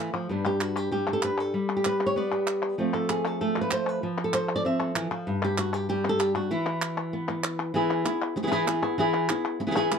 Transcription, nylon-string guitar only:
Already playing: E3 A3 F4 A4
0.14 F3
0.29 G2 G3 B3 D4
0.46 G4
0.62 F#4
0.77 G4
0.91 G3 G4
1.08 D4
1.13 A4
1.25 B4
1.40 A4
1.54 G3
1.77 G4
1.86 B4
2.06 C#5
2.16 B3 D5
2.32 G4
2.78 F3 A3 C4 F4
2.94 A4
3.10 G#4
3.26 A4
3.41 A3 A4
3.57 F4
3.61 B4
3.72 C5
3.89 B4
4.03 F3
4.24 A4
4.34 C5
4.56 D5
4.65 C4 E5
4.80 A4
4.95 E3
5.11 F3
5.27 G2
5.44 G4
5.59 F#4
5.74 G4
5.89 G3 G4
6.05 D4
6.09 A4
6.19 G4
6.35 F#4
6.51 E3 E4
7.13 B3
7.29 B3
7.74 E3 B3 E4 G#4
8.05 B3 E4 G#4
8.36 muted nylon-string guitar stroke
8.43 E3 B3 E4 G#4
8.47 E3 B3 E4 G#4
8.52 E3 B3 E4 G#4
8.66 E3 B3 E4 G#4
8.82 B3 E4 G#4
8.98 E3 B3 E4 G#4
9.29 B3 E4 G#4
9.60 muted nylon-string guitar stroke
9.67 E3 B3 E4 G#4
9.71 E3 B3 E4 G#4
9.76 E3 B3 E4 G#4
9.91 E3 B3 E4 G#4

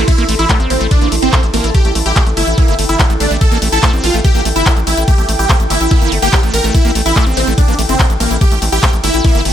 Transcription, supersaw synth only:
0.08 E4
0.39 E4
0.70 C4
0.91 D4
1.22 C4
1.54 A#3
1.75 G4
2.06 G4
2.37 E4
2.58 E4
2.89 E4
3.20 D4
3.41 A4
3.72 A4
4.04 F4
4.25 G4
4.56 E4
4.87 E4
5.08 G4
5.39 G4
5.70 E4
5.91 E4
6.22 G4
6.54 A#4
6.74 E4
7.06 E4
7.37 C4
7.58 D4
7.89 C4
8.20 A#3
8.41 G4
8.72 G4
9.04 E4
9.24 E4

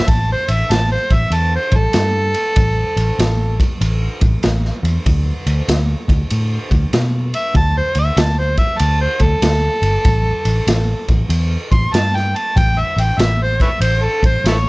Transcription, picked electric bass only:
0.08 A1
0.49 A1
0.70 A1
1.11 A1
1.30 E2
1.72 A1
1.94 G2
2.57 A1
2.96 A1
3.19 A1
3.81 A1
4.21 A1
4.45 A1
4.83 E2
5.06 D2
5.47 D2
5.68 D2
6.08 D2
6.31 A2
6.71 D2
6.93 B2
7.55 D2
7.96 D2
8.17 D2
8.80 D2
9.20 D2
9.42 D2
9.82 G1
10.05 A1
10.45 A1
10.67 A1
11.08 A1
11.29 E2
11.72 A1
11.94 G2
12.56 A1
12.97 A1
13.18 A1
13.80 A1
14.23 A1
14.44 A1

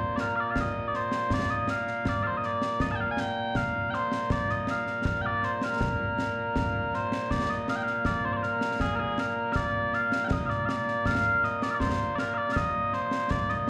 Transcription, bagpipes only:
Already playing: A#2 A#3 C5
0.16 A#4 D5
0.36 D5 F5
0.51 F5
0.60 D#5
0.88 D5
0.96 C5
1.34 D5
1.51 D#5
1.70 F5
2.09 D5
2.23 C5 F5
2.37 D#5
2.46 D5
2.82 D#5
2.91 A5
2.95 G5
3.01 F5
3.11 G#5
3.20 G5
3.56 F5
3.90 C5 G5
4.33 D5
4.51 D#5
4.70 F5
5.22 G5
5.26 D5
5.45 C5
5.55 C5
5.64 A#4
6.95 C5
7.31 D5
7.50 D#5
7.69 F5
7.76 G5
7.83 F5
8.06 D5
8.25 C5
8.33 C5 D5
8.43 A#4
8.80 G#4
8.95 G#4 A#4
9.19 A#4
9.52 D5 F5
9.94 F5
10.24 F5 G5
10.32 D#5
10.46 D5 F5
10.65 D5 F5
11.06 F5
11.44 D#5
11.63 D5
11.71 D5 F5
11.80 C5
12.16 A#4 D5
12.34 D5 F5
12.52 D#5 F5
12.94 C5
13.31 D5
13.50 D#5

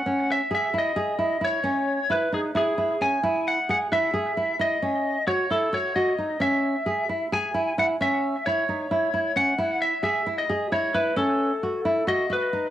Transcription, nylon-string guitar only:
0.06 C#4
0.51 G#4
0.74 E4
0.96 G#4
1.19 E4
1.41 E4
1.64 C#4
2.10 E4
2.32 D#4
2.55 E4
2.78 E4
3.01 C#4
3.23 E4
3.69 G#4
3.92 E4
4.14 G#4
4.37 E4
4.59 E4
4.82 C#4
5.27 F#4
5.51 E4
5.73 F#4
5.96 F#4
6.18 D#4
6.40 C#4
6.86 G#4
7.09 E4
7.32 G#4
7.54 E4
7.78 E4
8.01 C#4
8.47 E4
8.69 D#4
8.91 E4
9.14 E4
9.36 C#4
9.58 E4
10.03 G#4
10.26 E4
10.50 G#4
10.72 E4
10.94 E4
11.16 C#4
11.63 F#4
11.85 E4
12.07 F#4
12.30 F#4
12.53 D#4

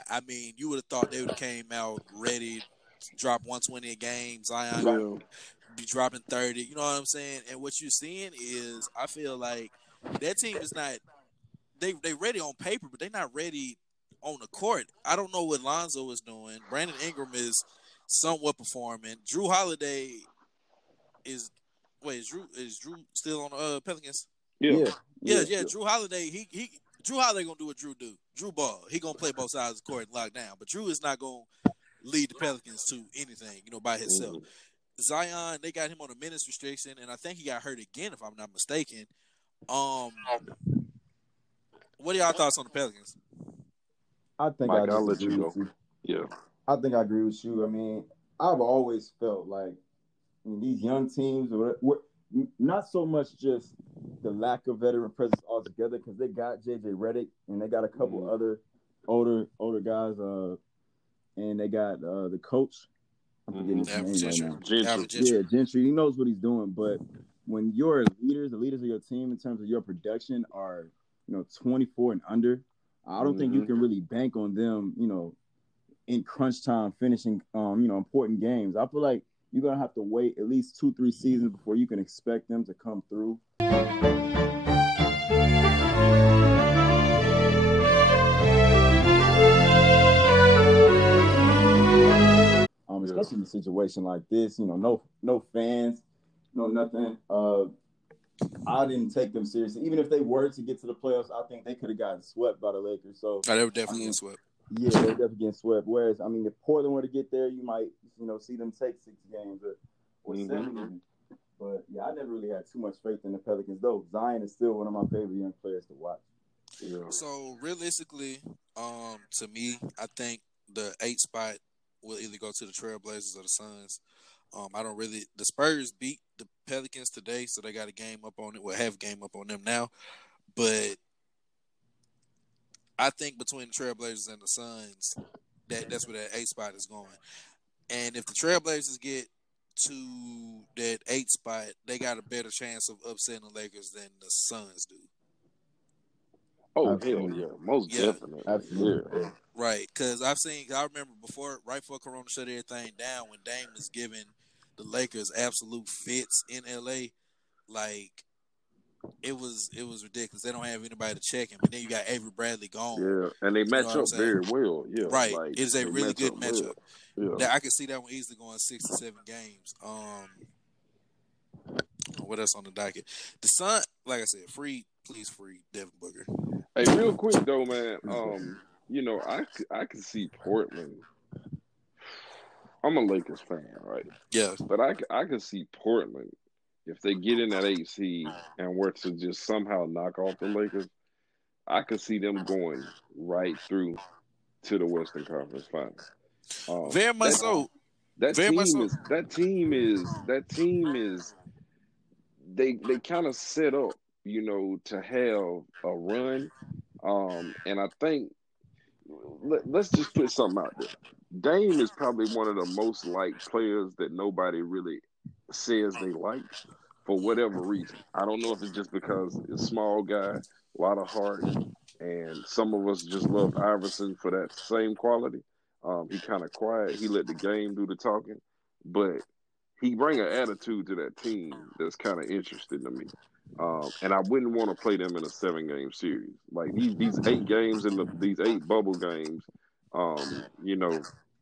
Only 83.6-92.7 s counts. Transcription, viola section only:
83.70 G3 A4
84.02 F3 A4
84.34 F3 A4
84.67 F3 A4
84.99 F3 A4
85.30 A4
85.63 G4
85.81 E4
85.95 F4
86.11 D4
86.26 E4
86.43 C#4
86.58 D4
86.75 E4
86.89 F4
87.20 A4
87.81 D5
88.12 C5
88.43 A4
88.74 G4
88.91 E4
89.04 F4
89.20 G4
89.34 A4
89.65 C5
90.27 B4
90.57 A4
90.87 F#4
91.18 E4
91.35 C#4
91.49 D4
91.80 F#4
92.10 G#4
92.36 A4
92.45 G#4
92.54 F#4
92.63 G#4

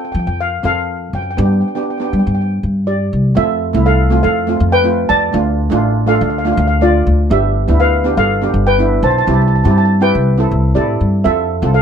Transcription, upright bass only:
0.15 F3
0.27 F2
0.64 F2
1.13 F#2
1.38 G2
2.13 G3
2.27 G2
2.63 G2
3.13 C2
3.37 F2
3.74 C2
4.24 F2
4.60 F2
5.10 F2
5.34 D2
5.72 A1
6.21 D2
6.57 D2
7.07 D2
7.31 G1
7.68 D2
8.17 G1
8.54 G1
9.03 B1
9.28 C2
9.65 G2
10.15 C2
10.51 C2
10.76 A2
11.01 G2
11.25 F2
11.62 C2

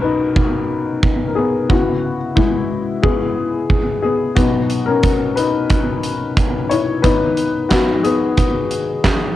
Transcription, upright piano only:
Already playing: B2 F#3 B3 C#4 D#4 F#4 A#4
0.01 D#4 B4
1.28 A#4
1.35 B3 G#4
1.69 C#3 B3 E4 F#4
2.35 G#3 E4
3.02 B3 G#4
4.03 B3 G#4
4.36 B2 F#3 B3 D#4 F#4
4.86 C#4 A#4
5.36 D#4 B4
6.69 E4 C#5
7.02 G#2 D#3 B3 D#4 B4
7.69 B3 F#4
8.03 B3 G#4

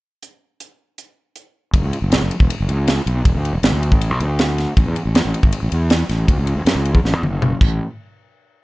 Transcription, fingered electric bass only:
1.74 F#1
1.83 C#2
2.02 F#1
2.12 C#2
2.22 F#1
2.40 E1
2.60 F#1
2.69 C#2
3.06 B1
3.25 E1
3.35 D2
3.53 E1
3.63 G#1
3.72 D2
3.92 A1
4.10 B1
4.20 D2
4.77 A1
4.86 E2
5.05 A1
5.15 E2
5.25 A1
5.43 G#1
5.63 A1
5.72 E2
6.09 A1
6.28 D2
6.38 C#2
6.56 D2
6.65 F#2
6.75 C#2
6.95 E2
7.04 A1
7.13 E2
7.23 F#1
7.61 A1

